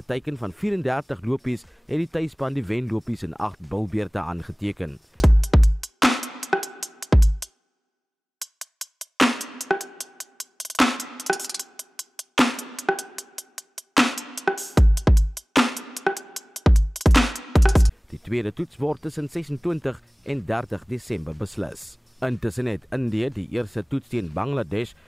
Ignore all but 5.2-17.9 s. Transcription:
5.24 kick loud
5.24 closed hi-hat medium
5.44 closed hi-hat medium
5.54 kick loud
5.63 closed hi-hat medium
5.83 closed hi-hat medium
6.03 snare loud
6.03 clap medium
6.03 closed hi-hat medium
6.23 closed hi-hat medium
6.43 closed hi-hat medium
6.53 cross-stick medium
6.63 closed hi-hat medium
6.83 closed hi-hat medium
7.02 closed hi-hat medium
7.12 kick loud
7.22 closed hi-hat medium
7.42 closed hi-hat medium
8.42 closed hi-hat medium
8.61 closed hi-hat medium
8.81 closed hi-hat medium
9.01 closed hi-hat medium
9.21 snare loud
9.21 clap medium
9.21 closed hi-hat medium
9.41 closed hi-hat medium
9.61 closed hi-hat medium
9.71 cross-stick medium
9.81 closed hi-hat medium
10.00 closed hi-hat medium
10.20 closed hi-hat medium
10.40 closed hi-hat medium
10.60 closed hi-hat medium
10.65 closed hi-hat medium
10.70 closed hi-hat soft
10.75 closed hi-hat soft
10.80 snare loud
10.80 clap medium
10.80 closed hi-hat medium
11.00 closed hi-hat medium
11.20 closed hi-hat medium
11.26 cross-stick medium
11.26 closed hi-hat medium
11.33 closed hi-hat medium
11.40 closed hi-hat soft
11.40 open hi-hat medium
11.45 closed hi-hat medium
11.49 closed hi-hat medium
11.54 closed hi-hat medium
11.59 closed hi-hat medium
11.79 closed hi-hat medium
11.99 closed hi-hat medium
12.19 closed hi-hat medium
12.39 snare loud
12.39 clap medium
12.39 closed hi-hat medium
12.59 closed hi-hat medium
12.79 closed hi-hat medium
12.89 cross-stick medium
12.99 closed hi-hat medium
13.18 closed hi-hat medium
13.38 closed hi-hat medium
13.58 closed hi-hat medium
13.78 closed hi-hat medium
13.98 snare loud
13.98 clap medium
13.98 closed hi-hat medium
14.18 closed hi-hat medium
14.38 closed hi-hat medium
14.48 cross-stick medium
14.58 open hi-hat medium
14.77 kick loud
14.77 closed hi-hat medium
14.97 closed hi-hat medium
15.07 kick loud
15.17 closed hi-hat medium
15.37 closed hi-hat medium
15.57 snare loud
15.57 clap medium
15.57 closed hi-hat medium
15.77 closed hi-hat medium
15.97 closed hi-hat medium
16.07 cross-stick medium
16.17 closed hi-hat medium
16.36 closed hi-hat medium
16.56 closed hi-hat medium
16.66 kick medium
16.76 closed hi-hat medium
16.96 closed hi-hat medium
17.01 closed hi-hat medium
17.06 kick loud
17.06 closed hi-hat soft
17.11 closed hi-hat soft
17.16 snare loud
17.16 clap medium
17.16 closed hi-hat medium
17.36 closed hi-hat medium
17.55 kick loud
17.55 closed hi-hat soft
17.62 cross-stick medium
17.62 closed hi-hat medium
17.69 closed hi-hat medium
17.75 kick medium
17.75 closed hi-hat soft
17.75 open hi-hat medium
17.80 closed hi-hat medium
17.85 closed hi-hat medium

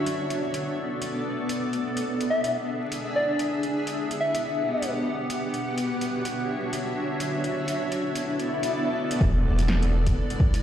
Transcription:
0.00 1.57 B3 medium
0.00 1.57 A4 medium
0.00 1.57 D5 medium
0.06 closed hi-hat soft
0.30 closed hi-hat soft
0.54 closed hi-hat soft
1.02 closed hi-hat soft
1.49 closed hi-hat medium
1.58 3.47 D4 medium
1.58 3.47 G#4 medium
1.58 3.47 E5 medium
1.73 closed hi-hat soft
1.97 closed hi-hat soft
2.21 closed hi-hat soft
2.30 2.56 E5 medium
2.44 closed hi-hat soft
2.92 closed hi-hat soft
3.16 3.41 D5 medium
3.39 closed hi-hat soft
3.49 5.38 B3 medium
3.49 5.38 G4 medium
3.49 5.38 F#5 medium
3.63 closed hi-hat soft
3.87 closed hi-hat soft
4.11 closed hi-hat soft
4.21 4.88 E5 medium
4.35 closed hi-hat soft
4.82 closed hi-hat soft
5.30 closed hi-hat soft
5.40 7.28 D4 medium
5.40 7.28 F#4 medium
5.40 7.28 C#5 medium
5.40 7.28 E5 medium
5.54 closed hi-hat soft
5.78 closed hi-hat soft
6.01 closed hi-hat soft
6.25 closed hi-hat soft
6.73 closed hi-hat medium
7.20 closed hi-hat medium
7.30 9.19 B3 medium
7.30 9.19 A4 medium
7.30 9.19 D5 medium
7.44 closed hi-hat soft
7.68 closed hi-hat soft
7.92 closed hi-hat soft
8.15 closed hi-hat medium
8.26 swell medium
8.39 closed hi-hat soft
8.63 closed hi-hat medium
9.11 closed hi-hat medium
9.20 10.15 E1 loud
9.20 10.62 G#3 medium
9.20 10.62 E4 medium
9.20 10.62 D5 loud
9.20 kick loud
9.20 impact medium
9.59 closed hi-hat medium
9.68 snare loud
9.83 closed hi-hat soft
10.07 kick medium
10.07 closed hi-hat medium
10.30 closed hi-hat soft
10.40 kick loud
10.54 closed hi-hat medium

